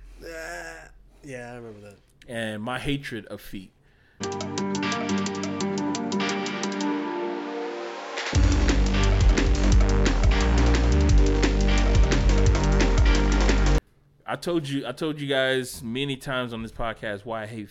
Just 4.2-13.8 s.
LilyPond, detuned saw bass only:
\new Staff \with { instrumentName = "Detuned saw bass" } { \clef bass \time 4/4 \key g \minor \tempo 4 = 175 r1 | r1 | r1 | g,,2~ g,,8 f,,8 f,,8 g,,8~ |
g,,4 f,,4 bes,,4. d,8 | g,,2~ g,,8 f,,8 f,,8 g,,8~ | g,,4 f,,4 g,,4. g,,8 | }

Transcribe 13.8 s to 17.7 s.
I told you, I told you guys many times on this podcast why I hate